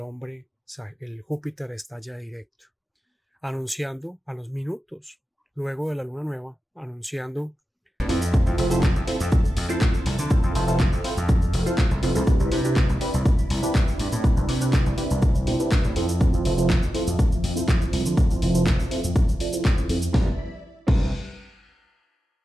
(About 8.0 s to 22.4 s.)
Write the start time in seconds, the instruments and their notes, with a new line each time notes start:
8.08 slap bass F2, analog polysynth C4 E4 F4 A4 C5, string machine A4 E5 A5, open hi-hat
8.22 shaker
8.33 analog polysynth C4 E4 F4 A4 C5, kick, shaker
8.46 slap bass F2, analog polysynth C4 E4 F4 A4 C5, shaker
8.58 slap bass F1, analog polysynth C4 E4 F4 A4 C5, open hi-hat
8.71 analog polysynth C4 E4 F4 A4 C5, shaker
8.83 kick, clap, shaker
8.96 slap bass F2, shaker
9.07 analog polysynth C4 E4 F4 A4 C5, muted slap bass stroke, open hi-hat
9.20 slap bass F2, shaker
9.32 kick, shaker
9.45 shaker
9.57 slap bass F2, open hi-hat
9.69 analog polysynth C4 E4 F4 A4 C5, shaker
9.81 kick, clap, shaker
9.94 shaker
10.06 slap bass C2, string machine F6, open hi-hat
10.19 slap bass D3, shaker
10.30 analog polysynth C4 E4 F4 A4 C5, muted slap bass stroke, kick, shaker
10.43 slap bass F2, analog polysynth C4 E4 F4 A4 C5, shaker
10.55 slap bass F1, analog polysynth C4 E4 F4 A4 C5, open hi-hat
10.68 analog polysynth C4 E4 F4 A4 C5, shaker
10.80 kick, clap, shaker
10.92 slap bass F2, shaker
11.04 analog polysynth C4 E4 F4 A4 C5, muted slap bass stroke, open hi-hat
11.17 slap bass F2, shaker
11.29 kick, shaker
11.42 shaker
11.54 slap bass F1, open hi-hat
11.66 analog polysynth C4 E4 F4 A4 C5, shaker
11.78 kick, clap, open hi-hat, shaker
11.91 slap bass C2, shaker
12.02 slap bass F1, analog polysynth C4 E4 F4 A4 C5, open hi-hat
12.15 slap bass C2, analog polysynth C4 E4 F4 A4 C5, shaker
12.27 analog polysynth C4 D4 E4 G4 B4, string machine E4 D5 B5, kick, shaker
12.40 slap bass C2, analog polysynth C4 D4 E4 G4 B4, shaker
12.52 slap bass C3, analog polysynth C4 D4 E4 G4 B4, open hi-hat
12.64 analog polysynth C4 D4 E4 G4 B4, shaker
12.76 kick, clap, shaker
12.89 slap bass C2, shaker
13.01 analog polysynth C4 D4 E4 G4 B4, muted slap bass stroke, open hi-hat
13.14 slap bass C2, shaker
13.26 kick, shaker
13.38 shaker
13.50 slap bass C2, open hi-hat
13.62 analog polysynth C4 D4 E4 G4 B4, shaker
13.75 kick, clap, shaker
13.88 shaker
13.99 slap bass G2, open hi-hat
14.12 slap bass A2, shaker
14.24 analog polysynth C4 D4 E4 G4 B4, muted slap bass stroke, kick, shaker
14.37 slap bass C2, analog polysynth C4 D4 E4 G4 B4, shaker
14.48 slap bass C3, analog polysynth C4 D4 E4 G4 B4, open hi-hat
14.61 analog polysynth C4 D4 E4 G4 B4, shaker
14.73 kick, clap, shaker
14.86 slap bass C2, shaker
14.97 analog polysynth C4 D4 E4 G4 B4, muted slap bass stroke, open hi-hat
15.10 slap bass C2, shaker
15.22 kick, shaker
15.35 shaker
15.47 slap bass C3, analog polysynth C4 D4 E4 G4 C5, open hi-hat
15.59 analog polysynth C4 D4 E4 G4 B4, shaker
15.72 kick, clap, open hi-hat, shaker
15.84 slap bass A2, shaker
15.96 slap bass F2, string machine F3 E5 A5, analog polysynth C4 E4 F4 A4 C5, open hi-hat
16.09 shaker
16.20 analog polysynth C4 E4 F4 A4 C5, kick, shaker
16.33 slap bass F2, analog polysynth C4 E4 F4 A4 C5, shaker
16.45 slap bass F1, analog polysynth C4 E4 F4 A4 C5, open hi-hat
16.58 analog polysynth C4 E4 F4 A4 C5, shaker
16.70 kick, clap, shaker
16.83 slap bass F2, shaker
16.94 analog polysynth C4 E4 F4 A4 C5, muted slap bass stroke, open hi-hat
17.07 slap bass F2, shaker
17.19 kick, shaker
17.32 shaker
17.44 slap bass F2, open hi-hat
17.56 analog polysynth C4 E4 F4 A4 C5, shaker
17.68 kick, clap, shaker
17.81 shaker
17.93 slap bass C2, open hi-hat
18.06 slap bass D3, shaker
18.17 analog polysynth C4 E4 F4 A4 C5, muted slap bass stroke, kick, shaker
18.30 slap bass F2, analog polysynth C4 E4 F4 A4 C5, shaker
18.42 slap bass F1, analog polysynth C4 E4 F4 A4 C5, open hi-hat
18.55 analog polysynth C4 E4 F4 A4 C5, shaker
18.67 kick, clap, shaker
18.80 slap bass F2, shaker
18.91 analog polysynth C4 E4 F4 A4 C5, muted slap bass stroke, open hi-hat
19.04 slap bass F2, shaker
19.16 kick, shaker
19.29 shaker
19.40 analog polysynth C4 E4 F4 A4 D5, open hi-hat
19.53 analog polysynth C4 E4 F4 A4 C5, shaker
19.65 kick, clap, open hi-hat, shaker
19.78 shaker
19.89 slap bass F2, analog polysynth C4 E4 F4 A4 C5, open hi-hat
20.02 shaker
20.13 slap bass C2, analog polysynth C4 D4 E4 G4 B4, string machine E4 D5 B5, kick, snare
20.87 slap bass C2, analog polysynth C4 D4 E4 G4 B4, kick, crash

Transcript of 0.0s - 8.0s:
hombre, el Júpiter está ya directo, anunciando a los minutos, luego de la luna nueva, anunciando